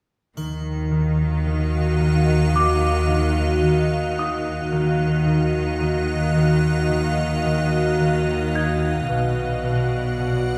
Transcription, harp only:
0.37 D#3
0.91 D#3
1.46 D#3
2.00 D#3
2.54 D#3
3.09 D#3
3.63 D#3
4.18 D#4
4.72 D#3
5.27 D#3
5.82 D#3
6.36 D#3
6.90 D#3
7.45 D#3
8.00 D#3
8.55 D#4
9.09 B2
9.64 B2
10.19 B2

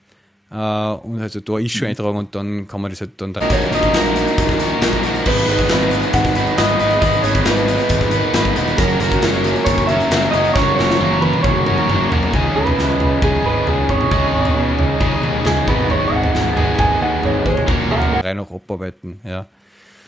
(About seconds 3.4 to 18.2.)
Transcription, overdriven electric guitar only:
Already playing: F#3 D#4 A#4
3.50 A#3 D#4 F#4 A#4
3.72 D#4 F#4 A#4
3.93 A#3 D#4 F#4 A#4
4.60 D#4 F#4 A#4
4.82 A#3 D#4 F#4 A#4
5.05 D#4 F#4 A#4
5.27 G#3 B3 D#4 B4
5.49 B3 D#4 B4
5.71 G#3 B3 D#4 B4
6.36 B3 D#4 B4
6.58 G#3 B3 D#4 B4
6.80 B3 D#4 B4
7.01 G#3 B3 D#4 B4
7.23 B3 D#4 B4
7.46 G#3 B3 D#4 B4
8.12 B3 D#4 B4
8.34 G#3 B3 D#4 B4
8.56 B3 D#4 B4
8.79 F#3 A#3 C#4 F#4 A#4
9.01 C#4 F#4 A#4
9.24 F#3 A#3 C#4 F#4 A#4
9.90 C#4 F#4 A#4
10.12 A#3 C#4 F#4 A#4
10.34 C#4 F#4 A#4
10.57 F#3 A#3 C#4 F#4 A#4
10.79 C#4 F#4 A#4
11.01 F#3 A#3 C#4 F#4 A#4
11.66 C#4 F#4 A#4
11.90 A#3 C#4 F#4 A#4
12.11 C#4 F#4 A#4
12.33 C#3 G#3 C#4 D#4 G#4
13.22 C#3 G#3 C#4 D#4 G#4
14.11 C#3 G#3 C#4 D#4 G#4
15.00 C#3 G#3 C#4 D#4 G#4
15.68 G#2 D#3 G#3 B3 D#4 G#4
16.57 G#2 D#3 G#3 B3 D#4 G#4
17.67 A#3 C#4 F#4 A#4

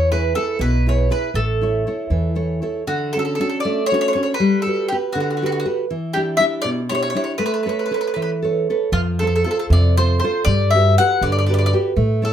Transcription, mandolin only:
0.12 B4
0.35 A4
0.61 B4
0.89 C#5
1.12 B4
1.35 A4
2.87 F#4
3.13 A4
3.19 A4
3.25 A4
3.35 A4
3.41 A4
3.49 A4
3.60 D5
3.86 C#5
3.94 C#5
4.01 C#5
4.08 C#5
4.13 C#5
4.23 C#5
4.34 B4
4.62 A4
4.88 G4
5.13 F#4
5.20 F#4
5.31 F#4
5.37 F#4
5.46 F#4
5.52 F#4
5.60 F#4
6.13 G4
6.37 E5
6.62 D5
6.89 C#5
6.95 C#5
7.03 C#5
7.10 C#5
7.17 C#5
7.24 C#5
7.38 B4
7.46 B4
7.54 B4
7.63 B4
7.69 B4
7.79 B4
7.86 B4
7.94 B4
8.01 B4
8.07 B4
8.14 B4
8.22 B4
8.93 F4
9.19 A4
9.27 A4
9.36 A4
9.44 A4
9.51 A4
9.59 A4
9.73 D5
9.97 C5
10.20 C5
10.45 D5
10.71 E5
10.98 F#5
11.23 D5
11.32 D5
11.39 D5
11.46 D5
11.54 D5
11.59 D5
11.66 D5
12.25 A4

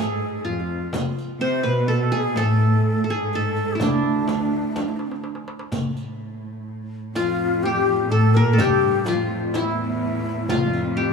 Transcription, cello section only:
Already playing: A2
0.09 G#2
0.44 F2
1.39 C3
1.64 B2
2.35 A2
3.07 G#2
3.79 D2
7.14 F2
8.09 A2
8.33 A#2
8.57 G2
9.06 F2
9.54 E2
10.50 F2

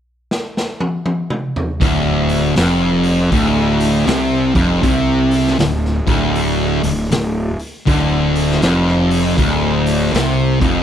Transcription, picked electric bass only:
1.81 D1
2.58 F1
3.32 D1
4.08 C2
4.56 F1
4.84 C2
5.60 D1
6.08 D1
6.84 D1
7.12 D1
7.87 D1
8.63 F1
9.38 D1
10.13 C2
10.62 F1

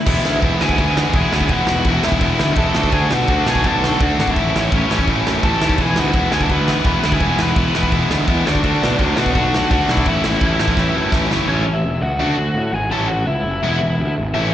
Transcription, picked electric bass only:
0.07 E1
0.25 D2
0.43 E1
0.61 D2
0.79 D2
1.14 E1
1.33 D2
1.49 E1
1.69 E1
1.85 E1
2.05 E1
2.21 E1
2.40 D2
2.57 E1
2.77 D2
2.93 D2
3.12 B2
3.29 D2
3.47 B2
3.65 B1
4.01 D2
4.19 G#1
4.37 A1
4.55 A1
4.72 A1
4.91 A1
5.07 A1
5.27 F#2
5.44 A1
5.63 D#2
5.79 E1
5.99 D2
6.14 E1
6.33 D2
6.50 D2
6.85 E1
7.05 D2
7.21 E1
7.40 E1
7.56 E1
7.76 E1
7.92 E1
8.10 D2
8.28 E2
8.47 D2
8.65 D2
8.83 B2
9.00 D2
9.18 B2
9.35 B1
9.71 D2
9.89 B1
10.06 A1
10.24 A1
10.42 A1
10.60 A1
10.77 A1
10.95 F#2
11.13 A1
11.31 F#1
11.49 A1
11.66 A1
11.84 E1
12.02 C#2
12.20 D2
12.38 D2
12.54 A2
12.73 G#1
12.90 A1
13.27 C#2
13.44 F#1
13.62 E1
13.81 E1
13.99 D2
14.18 G#1
14.36 A1

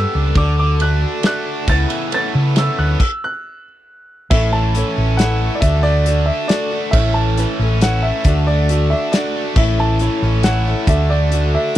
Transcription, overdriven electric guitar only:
Already playing: G3 B3 D4
0.15 D4
0.36 D3
0.57 D3
0.80 A3
1.02 D4
1.24 A3
1.46 D4
1.67 C#3
1.88 E3
2.11 A3
2.33 B3
2.56 A3
2.78 B3
4.31 A2
4.53 E3
4.75 E3
4.97 C#4
5.19 E4
5.41 A3
5.63 D3
5.84 A3
6.05 D3
6.28 D4
6.50 F#4
6.72 A3
6.95 A2
7.16 E3
7.39 E3
7.60 C#4
7.82 E4
8.05 A3
8.27 D3
8.50 A3
8.71 D3
8.93 D4
9.15 F#4
9.36 A3
9.58 A2
9.79 E3
10.00 E3
10.23 C#4
10.45 E4
10.66 A3
10.88 D3
11.11 A3
11.33 D3
11.54 D4

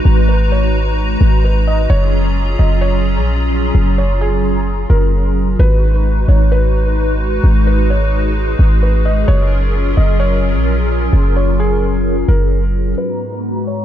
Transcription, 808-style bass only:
0.05 G#1
1.21 G#1
1.90 F#1
2.59 F#1
3.17 A#1
3.75 F#1
4.90 F#1
5.59 G#1
6.28 G#1
7.44 G#1
8.59 G#1
9.28 F#1
9.97 F#1
10.55 A#1
11.13 F#1
12.28 F#1

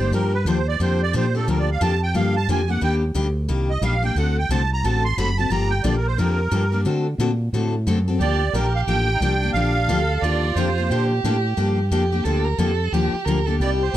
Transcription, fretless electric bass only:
Already playing: G1
0.11 G2
0.45 D#2
0.80 F2
1.14 A#2
1.48 D2
1.81 F2
2.15 G2
2.48 F2
2.82 D#2
3.15 D2
3.49 C2
3.81 A#1
4.15 D2
4.49 C2
4.84 A1
5.17 F#1
5.50 G1
5.84 A#1
6.18 F2
6.51 G2
6.85 D3
7.18 A#2
7.53 A2
7.87 F#2
8.20 D2
8.53 A#1
8.87 A1
9.21 C2
9.54 A#1
9.88 D2
10.22 D#2
10.55 F2
10.90 A#2
11.24 A2
11.57 G2
11.91 F2
12.25 D2
12.58 F2
12.92 D#2
13.13 muted fretless electric bass stroke
13.26 D2
13.60 C2
13.93 A#1

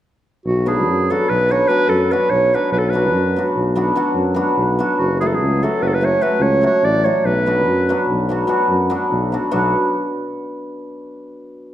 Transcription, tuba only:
0.45 B1
0.88 F#2
1.30 B1
1.88 F#2
2.30 B1
2.71 B1
3.12 F#2
3.56 B1
4.14 F#2
4.57 B1
4.99 F#1
5.40 C#2
5.82 F#1
6.39 C#2
6.83 A1
7.24 B1
7.66 F#2
8.09 B1
8.69 F#2
9.11 B1
9.53 B1

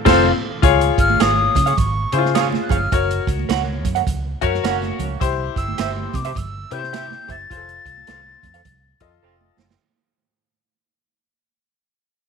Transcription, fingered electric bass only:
0.06 F1
0.63 C#2
0.98 G#1
1.21 G#1
1.56 C#3
1.78 G#1
2.13 C#3
2.71 G1
2.92 F#1
3.27 C#2
3.49 C#2
3.85 F#2
4.07 C#2
4.42 F#2
4.64 F#1
4.99 C#2
5.21 C2
5.57 G1
5.79 G1
6.14 C3
6.36 G1
6.72 C3
7.29 F#1
7.51 F1
7.85 C2
8.08 C2
8.43 F2
8.65 C2
9.01 F2
9.22 F1
9.58 F#1

